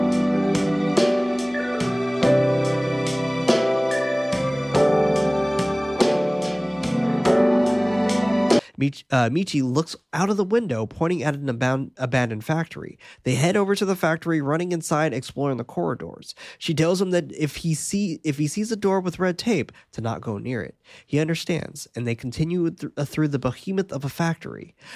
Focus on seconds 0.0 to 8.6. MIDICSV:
0, 0, Header, 1, 6, 480
1, 0, Start_track
1, 0, Key_signature, 1, "major"
1, 0, Tempo, 837989
1, 1278, Time_signature, 6, 3, 24, 8
1, 4921, End_track
2, 0, Start_track
2, 0, Title_t, "String section"
2, 0, Program_c, 0, 48
2, 0, Note_on_c, 0, 74, 64
2, 0, Note_on_c, 0, 76, 71
2, 0, Note_on_c, 0, 78, 63
2, 0, Note_on_c, 0, 86, 81
2, 1254, Note_off_c, 0, 74, 0
2, 1261, Note_off_c, 0, 78, 0
2, 1276, Note_on_c, 0, 83, 65
2, 2692, Note_off_c, 0, 76, 0
2, 2703, Note_off_c, 0, 83, 0
2, 2721, Note_on_c, 0, 79, 62
2, 2723, Note_on_c, 0, 81, 59
2, 3432, Note_off_c, 0, 79, 0
2, 3433, Note_off_c, 0, 81, 0
2, 3443, Note_on_c, 0, 78, 57
2, 3445, Note_on_c, 0, 76, 63
2, 4133, Note_off_c, 0, 86, 0
2, 4152, Note_off_c, 0, 78, 0
2, 4153, Note_off_c, 0, 76, 0
2, 4165, Note_on_c, 0, 81, 67
2, 4165, Note_on_c, 0, 83, 78
2, 4168, Note_on_c, 0, 74, 60
2, 4171, Note_on_c, 0, 78, 70
2, 4869, Note_off_c, 0, 74, 0
2, 4872, Note_off_c, 0, 81, 0
2, 4875, Note_off_c, 0, 78, 0
2, 4875, Note_on_c, 0, 74, 68
2, 4880, Note_on_c, 0, 76, 65
2, 4882, Note_on_c, 0, 80, 61
2, 4921, Note_off_c, 0, 74, 0
2, 4921, Note_off_c, 0, 76, 0
2, 4921, Note_off_c, 0, 80, 0
2, 4921, Note_off_c, 0, 83, 0
2, 4921, End_track
3, 0, Start_track
3, 0, Title_t, "Tonewheel organ"
3, 0, Program_c, 1, 16
3, 0, Note_on_c, 1, 52, 48
3, 0, Note_on_c, 1, 55, 46
3, 0, Note_on_c, 1, 62, 54
3, 0, Note_on_c, 1, 71, 90
3, 192, Note_on_c, 1, 67, 78
3, 210, Note_off_c, 1, 71, 0
3, 306, Note_off_c, 1, 67, 0
3, 309, Note_on_c, 1, 71, 91
3, 537, Note_off_c, 1, 52, 0
3, 538, Note_off_c, 1, 55, 0
3, 539, Note_off_c, 1, 62, 0
3, 555, Note_on_c, 1, 74, 82
3, 560, Note_off_c, 1, 71, 0
3, 863, Note_off_c, 1, 74, 0
3, 885, Note_on_c, 1, 74, 70
3, 913, Note_on_c, 1, 71, 84
3, 916, Note_off_c, 1, 74, 0
3, 998, Note_off_c, 1, 71, 0
3, 1000, Note_on_c, 1, 69, 62
3, 1038, Note_on_c, 1, 67, 84
3, 1039, Note_off_c, 1, 69, 0
3, 1277, Note_on_c, 1, 52, 49
3, 1283, Note_on_c, 1, 71, 45
3, 1287, Note_on_c, 1, 62, 58
3, 1616, Note_off_c, 1, 67, 0
3, 1648, Note_off_c, 1, 62, 0
3, 1655, Note_on_c, 1, 62, 56
3, 1759, Note_off_c, 1, 62, 0
3, 1975, Note_off_c, 1, 52, 0
3, 1978, Note_off_c, 1, 71, 0
3, 2240, Note_on_c, 1, 74, 96
3, 2482, Note_on_c, 1, 72, 80
3, 2486, Note_off_c, 1, 74, 0
3, 2597, Note_on_c, 1, 71, 73
3, 2604, Note_off_c, 1, 72, 0
3, 2709, Note_off_c, 1, 71, 0
3, 2711, Note_on_c, 1, 52, 53
3, 2714, Note_on_c, 1, 55, 49
3, 2715, Note_on_c, 1, 69, 75
3, 2720, Note_on_c, 1, 60, 55
3, 2940, Note_off_c, 1, 69, 0
3, 2960, Note_on_c, 1, 67, 68
3, 3033, Note_off_c, 1, 52, 0
3, 3035, Note_off_c, 1, 55, 0
3, 3038, Note_off_c, 1, 60, 0
3, 3416, Note_off_c, 1, 67, 0
3, 3441, Note_on_c, 1, 52, 46
3, 3447, Note_on_c, 1, 54, 37
3, 3448, Note_on_c, 1, 60, 51
3, 3925, Note_on_c, 1, 71, 73
3, 4033, Note_off_c, 1, 71, 0
3, 4037, Note_on_c, 1, 69, 74
3, 4091, Note_off_c, 1, 69, 0
3, 4135, Note_off_c, 1, 52, 0
3, 4138, Note_off_c, 1, 54, 0
3, 4139, Note_off_c, 1, 60, 0
3, 4156, Note_on_c, 1, 55, 52
3, 4159, Note_on_c, 1, 69, 89
3, 4163, Note_on_c, 1, 57, 43
3, 4169, Note_on_c, 1, 59, 55
3, 4279, Note_on_c, 1, 66, 69
3, 4281, Note_off_c, 1, 69, 0
3, 4385, Note_on_c, 1, 67, 76
3, 4401, Note_off_c, 1, 66, 0
3, 4501, Note_off_c, 1, 67, 0
3, 4502, Note_on_c, 1, 69, 70
3, 4616, Note_on_c, 1, 71, 90
3, 4620, Note_off_c, 1, 69, 0
3, 4708, Note_off_c, 1, 71, 0
3, 4710, Note_on_c, 1, 76, 64
3, 4743, Note_on_c, 1, 74, 82
3, 4753, Note_off_c, 1, 76, 0
3, 4852, Note_off_c, 1, 55, 0
3, 4856, Note_off_c, 1, 57, 0
3, 4858, Note_off_c, 1, 59, 0
3, 4866, Note_on_c, 1, 54, 42
3, 4868, Note_on_c, 1, 56, 44
3, 4873, Note_on_c, 1, 62, 50
3, 4921, Note_off_c, 1, 54, 0
3, 4921, Note_off_c, 1, 56, 0
3, 4921, Note_off_c, 1, 62, 0
3, 4921, Note_off_c, 1, 74, 0
3, 4921, End_track
4, 0, Start_track
4, 0, Title_t, "Upright piano"
4, 0, Program_c, 2, 0
4, 0, Control_c, 2, 64, 127
4, 0, Note_on_c, 2, 43, 59
4, 0, Note_on_c, 2, 59, 72
4, 0, Note_on_c, 2, 64, 64
4, 0, Note_on_c, 2, 66, 60
4, 0, Note_on_c, 2, 67, 59
4, 0, Note_on_c, 2, 74, 79
4, 505, Note_off_c, 2, 59, 0
4, 507, Note_off_c, 2, 64, 0
4, 509, Note_off_c, 2, 66, 0
4, 510, Note_off_c, 2, 67, 0
4, 512, Note_off_c, 2, 74, 0
4, 531, Note_off_c, 2, 43, 0
4, 549, Note_on_c, 2, 59, 61
4, 550, Note_on_c, 2, 64, 55
4, 554, Note_on_c, 2, 66, 53
4, 556, Note_on_c, 2, 67, 55
4, 559, Note_on_c, 2, 74, 68
4, 1228, Note_off_c, 2, 59, 0
4, 1229, Note_off_c, 2, 64, 0
4, 1230, Note_off_c, 2, 66, 0
4, 1232, Note_off_c, 2, 67, 0
4, 1233, Note_off_c, 2, 74, 0
4, 1269, Note_on_c, 2, 60, 72
4, 1274, Note_on_c, 2, 64, 65
4, 1277, Note_on_c, 2, 48, 58
4, 1277, Note_on_c, 2, 67, 61
4, 1278, Note_on_c, 2, 71, 70
4, 1284, Control_c, 2, 64, 0
4, 1287, Note_on_c, 2, 74, 79
4, 1393, Control_c, 2, 64, 127
4, 1948, Note_off_c, 2, 60, 0
4, 1951, Note_off_c, 2, 64, 0
4, 1952, Note_off_c, 2, 67, 0
4, 1953, Note_off_c, 2, 71, 0
4, 1957, Note_off_c, 2, 74, 0
4, 1975, Note_off_c, 2, 48, 0
4, 1990, Note_on_c, 2, 60, 68
4, 1997, Note_on_c, 2, 64, 67
4, 1999, Note_on_c, 2, 67, 69
4, 2003, Note_on_c, 2, 71, 66
4, 2007, Note_on_c, 2, 76, 84
4, 2668, Note_off_c, 2, 60, 0
4, 2672, Note_off_c, 2, 64, 0
4, 2673, Note_off_c, 2, 67, 0
4, 2675, Note_off_c, 2, 71, 0
4, 2677, Note_off_c, 2, 76, 0
4, 2712, Note_on_c, 2, 60, 73
4, 2717, Note_on_c, 2, 50, 57
4, 2720, Note_on_c, 2, 62, 72
4, 2721, Note_on_c, 2, 67, 65
4, 2724, Note_on_c, 2, 69, 71
4, 2725, Control_c, 2, 64, 0
4, 2727, Note_on_c, 2, 74, 77
4, 2829, Control_c, 2, 64, 127
4, 3389, Note_off_c, 2, 60, 0
4, 3393, Note_off_c, 2, 62, 0
4, 3393, Note_off_c, 2, 67, 0
4, 3395, Note_off_c, 2, 69, 0
4, 3396, Note_off_c, 2, 74, 0
4, 3415, Note_off_c, 2, 50, 0
4, 3428, Note_on_c, 2, 60, 63
4, 3436, Note_on_c, 2, 64, 56
4, 3437, Note_on_c, 2, 50, 62
4, 3438, Note_on_c, 2, 66, 56
4, 3438, Note_on_c, 2, 69, 59
4, 3442, Note_on_c, 2, 74, 65
4, 3445, Control_c, 2, 64, 0
4, 3554, Control_c, 2, 64, 127
4, 4106, Note_off_c, 2, 60, 0
4, 4110, Note_off_c, 2, 64, 0
4, 4111, Note_off_c, 2, 66, 0
4, 4111, Note_off_c, 2, 69, 0
4, 4113, Note_off_c, 2, 74, 0
4, 4133, Note_off_c, 2, 50, 0
4, 4153, Note_on_c, 2, 59, 75
4, 4153, Note_on_c, 2, 66, 70
4, 4158, Note_on_c, 2, 67, 66
4, 4161, Note_on_c, 2, 43, 61
4, 4162, Note_on_c, 2, 69, 59
4, 4165, Control_c, 2, 64, 0
4, 4165, Note_on_c, 2, 73, 61
4, 4198, Note_off_c, 2, 73, 0
4, 4205, Note_on_c, 2, 74, 76
4, 4280, Control_c, 2, 64, 127
4, 4828, Note_off_c, 2, 59, 0
4, 4828, Note_off_c, 2, 66, 0
4, 4830, Note_off_c, 2, 67, 0
4, 4832, Note_off_c, 2, 69, 0
4, 4854, Note_off_c, 2, 43, 0
4, 4854, Note_off_c, 2, 74, 0
4, 4862, Note_on_c, 2, 59, 58
4, 4868, Note_on_c, 2, 62, 53
4, 4873, Note_on_c, 2, 52, 59
4, 4874, Note_on_c, 2, 68, 60
4, 4875, Note_on_c, 2, 64, 58
4, 4876, Note_on_c, 2, 74, 63
4, 4883, Control_c, 2, 64, 0
4, 4921, Note_off_c, 2, 52, 0
4, 4921, Note_off_c, 2, 59, 0
4, 4921, Note_off_c, 2, 62, 0
4, 4921, Note_off_c, 2, 64, 0
4, 4921, Note_off_c, 2, 68, 0
4, 4921, Note_off_c, 2, 74, 0
4, 4921, End_track
5, 0, Start_track
5, 0, Title_t, "Upright bass"
5, 0, Program_c, 3, 32
5, 0, Note_on_c, 3, 31, 86
5, 1014, Note_off_c, 3, 31, 0
5, 1033, Note_on_c, 3, 35, 80
5, 1256, Note_off_c, 3, 35, 0
5, 1276, Note_on_c, 3, 36, 86
5, 2455, Note_off_c, 3, 36, 0
5, 2478, Note_on_c, 3, 37, 77
5, 2699, Note_off_c, 3, 37, 0
5, 2721, Note_on_c, 3, 38, 104
5, 3417, Note_off_c, 3, 38, 0
5, 3439, Note_on_c, 3, 38, 83
5, 3895, Note_off_c, 3, 38, 0
5, 3918, Note_on_c, 3, 30, 86
5, 4138, Note_off_c, 3, 30, 0
5, 4156, Note_on_c, 3, 31, 95
5, 4852, Note_off_c, 3, 31, 0
5, 4876, Note_on_c, 3, 28, 97
5, 4921, Note_off_c, 3, 28, 0
5, 4921, End_track
6, 0, Start_track
6, 0, Title_t, "Drums"
6, 68, Note_on_c, 9, 42, 43
6, 125, Note_off_c, 9, 42, 0
6, 313, Note_on_c, 9, 42, 74
6, 316, Note_on_c, 9, 36, 82
6, 371, Note_off_c, 9, 42, 0
6, 373, Note_off_c, 9, 36, 0
6, 554, Note_on_c, 9, 42, 80
6, 558, Note_on_c, 9, 38, 109
6, 611, Note_off_c, 9, 42, 0
6, 616, Note_off_c, 9, 38, 0
6, 793, Note_on_c, 9, 42, 52
6, 850, Note_off_c, 9, 42, 0
6, 1032, Note_on_c, 9, 42, 70
6, 1035, Note_on_c, 9, 36, 77
6, 1089, Note_off_c, 9, 42, 0
6, 1092, Note_off_c, 9, 36, 0
6, 1276, Note_on_c, 9, 42, 62
6, 1277, Note_on_c, 9, 36, 82
6, 1334, Note_off_c, 9, 36, 0
6, 1334, Note_off_c, 9, 42, 0
6, 1515, Note_on_c, 9, 42, 43
6, 1572, Note_off_c, 9, 42, 0
6, 1755, Note_on_c, 9, 42, 71
6, 1812, Note_off_c, 9, 42, 0
6, 1993, Note_on_c, 9, 42, 78
6, 1998, Note_on_c, 9, 38, 102
6, 2050, Note_off_c, 9, 42, 0
6, 2055, Note_off_c, 9, 38, 0
6, 2240, Note_on_c, 9, 42, 52
6, 2297, Note_off_c, 9, 42, 0
6, 2476, Note_on_c, 9, 42, 65
6, 2479, Note_on_c, 9, 36, 87
6, 2533, Note_off_c, 9, 42, 0
6, 2536, Note_off_c, 9, 36, 0
6, 2719, Note_on_c, 9, 36, 83
6, 2719, Note_on_c, 9, 42, 72
6, 2776, Note_off_c, 9, 36, 0
6, 2777, Note_off_c, 9, 42, 0
6, 2954, Note_on_c, 9, 42, 46
6, 3011, Note_off_c, 9, 42, 0
6, 3200, Note_on_c, 9, 42, 65
6, 3202, Note_on_c, 9, 36, 84
6, 3257, Note_off_c, 9, 42, 0
6, 3259, Note_off_c, 9, 36, 0
6, 3438, Note_on_c, 9, 42, 87
6, 3443, Note_on_c, 9, 38, 106
6, 3495, Note_off_c, 9, 42, 0
6, 3500, Note_off_c, 9, 38, 0
6, 3676, Note_on_c, 9, 42, 53
6, 3684, Note_on_c, 9, 38, 32
6, 3733, Note_off_c, 9, 42, 0
6, 3741, Note_off_c, 9, 38, 0
6, 3913, Note_on_c, 9, 42, 75
6, 3917, Note_on_c, 9, 36, 82
6, 3970, Note_off_c, 9, 42, 0
6, 3974, Note_off_c, 9, 36, 0
6, 4152, Note_on_c, 9, 42, 62
6, 4157, Note_on_c, 9, 36, 79
6, 4210, Note_off_c, 9, 42, 0
6, 4214, Note_off_c, 9, 36, 0
6, 4388, Note_on_c, 9, 42, 39
6, 4445, Note_off_c, 9, 42, 0
6, 4635, Note_on_c, 9, 42, 76
6, 4692, Note_off_c, 9, 42, 0
6, 4870, Note_on_c, 9, 42, 83
6, 4874, Note_on_c, 9, 38, 112
6, 4921, Note_off_c, 9, 38, 0
6, 4921, Note_off_c, 9, 42, 0
6, 4921, End_track
0, 0, End_of_file